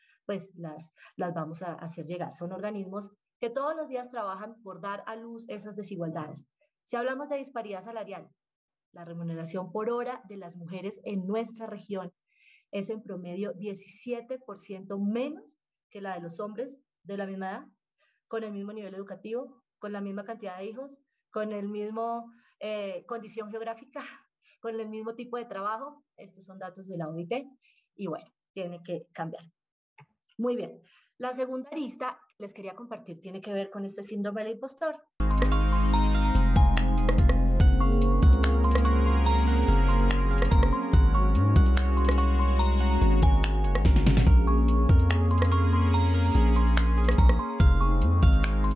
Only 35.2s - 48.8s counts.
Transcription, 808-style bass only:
Already playing: G#1
36.35 F1
36.56 F1
36.97 D#1
37.08 F1
37.18 F1
37.60 F#1
38.23 C#2
39.68 F#1
40.52 F#1
40.93 G#1
41.35 G#2
41.56 C2
43.02 G#1
43.23 G#1
43.64 F#1
43.75 G#1
43.85 G#1
44.27 A#1
44.89 F2
46.35 A#1
47.18 A#1
47.60 F1
48.02 F2
48.23 G#1

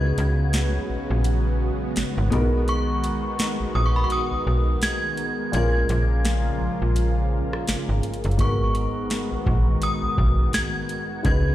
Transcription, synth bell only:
Already playing: G#6
2.69 C#6
3.75 D#6
3.86 C#6
3.96 B5
4.04 C#6
4.12 D#6
4.83 G#6
5.55 G#6
8.41 C#6
9.83 D#6
10.54 G#6
11.26 G#6

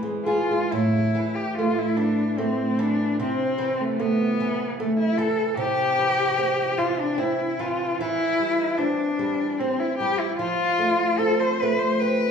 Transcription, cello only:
0.25 F4
0.71 E4
1.35 G4
1.57 F4
1.78 E4
1.96 D4
2.38 C4
2.79 D4
3.21 C4
3.81 A3
4.01 B3
4.79 A3
4.99 E4
5.17 A4
5.57 G4
6.78 F4
6.99 D4
7.18 E4
7.60 F4
7.98 E4
8.78 D4
9.59 C4
9.80 E4
9.98 G4
10.19 E4
10.37 F4
11.19 A4
11.40 C5
11.60 B4
11.79 C5
11.99 B4

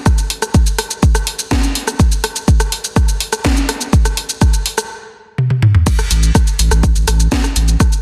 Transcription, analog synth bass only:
0.30 A1
0.79 A1
0.91 A1
1.15 A1
1.27 A1
1.75 A1
2.24 A1
2.72 A1
2.84 A1
3.08 A1
3.21 A1
3.69 A1
4.17 A1
4.66 A1
4.78 A1
6.11 A1
6.59 A1
6.71 A1
6.95 A1
7.08 A1
7.56 A1

